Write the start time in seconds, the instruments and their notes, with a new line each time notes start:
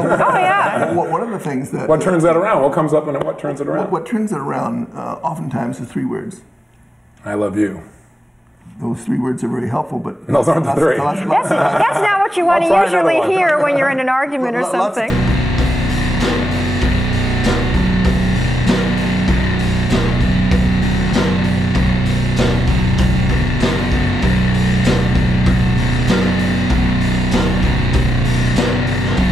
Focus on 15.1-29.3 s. Already playing: fingered electric bass D1, distorted electric guitar B1 F#2 B2
15.27 distorted electric guitar B1 F#2 B2, kick, open hi-hat
15.58 fingered electric bass D1, kick, open hi-hat
15.90 distorted electric guitar B1 F#2 B2, open hi-hat
16.18 fingered electric bass F#1, distorted electric guitar B1 F#2, snare, open hi-hat
16.23 distorted electric guitar B2
16.51 open hi-hat
16.81 fingered electric bass B0, distorted electric guitar B1 F#2 B2, kick, open hi-hat
17.13 open hi-hat
17.42 fingered electric bass D1, snare, open hi-hat
17.74 distorted electric guitar B1 F#2 B2, kick, open hi-hat
18.04 fingered electric bass D1, kick, open hi-hat
18.35 distorted electric guitar B1 F#2 B2, open hi-hat
18.66 fingered electric bass F#1, distorted electric guitar B1 F#2 B2, snare, open hi-hat
18.98 open hi-hat
19.27 fingered electric bass B0, distorted electric guitar B1 F#2 B2, kick, open hi-hat
19.59 open hi-hat
19.89 fingered electric bass D1, snare, open hi-hat
20.21 distorted electric guitar B1 F#2 B2, kick, open hi-hat
20.51 fingered electric bass D1, kick, open hi-hat
20.82 distorted electric guitar B1 F#2 B2, open hi-hat
21.11 fingered electric bass F#1, distorted electric guitar B1 F#2 B2, open hi-hat
21.15 snare
21.44 open hi-hat
21.74 fingered electric bass B0, distorted electric guitar B1 F#2 B2, kick, open hi-hat
22.06 open hi-hat
22.36 fingered electric bass D1, snare, open hi-hat
22.67 distorted electric guitar B1 F#2 B2, kick, open hi-hat
22.98 fingered electric bass D1, kick, open hi-hat
23.29 distorted electric guitar B1 F#2 B2, kick, open hi-hat
23.60 fingered electric bass F#1, distorted electric guitar B1 F#2 B2, snare, open hi-hat
23.92 kick, open hi-hat
24.22 fingered electric bass B0, distorted electric guitar B1 F#2 B2, kick, open hi-hat
24.54 open hi-hat
24.84 fingered electric bass D1, snare, open hi-hat
25.15 distorted electric guitar B1 F#2 B2, kick, open hi-hat
25.46 fingered electric bass D1, kick, open hi-hat
25.78 distorted electric guitar B1 F#2 B2, open hi-hat
26.07 fingered electric bass F#1, distorted electric guitar B1 F#2 B2, snare, open hi-hat
26.39 open hi-hat
26.69 fingered electric bass B0, distorted electric guitar B1 F#2 B2, kick, open hi-hat
27.01 open hi-hat
27.31 fingered electric bass D1, snare, open hi-hat
27.62 distorted electric guitar B1 F#2 B2, kick, open hi-hat
27.93 fingered electric bass D1, kick, open hi-hat
28.25 distorted electric guitar B1 F#2 B2, open hi-hat
28.55 fingered electric bass F#1, distorted electric guitar B1 F#2 B2, snare, open hi-hat
28.87 open hi-hat
29.04 snare
29.17 fingered electric bass B0, distorted electric guitar B1 F#2 B2, kick, open hi-hat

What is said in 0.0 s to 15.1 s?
oh yeah. Well, one of the things that what turns that around? What comes up and what turns it around? What, what turns it around uh, oftentimes is three words. I love you. Those three words are very helpful, but those aren't the three. lots- That's, that's not what you want to I'll usually hear when you're in an argument or Lots of something.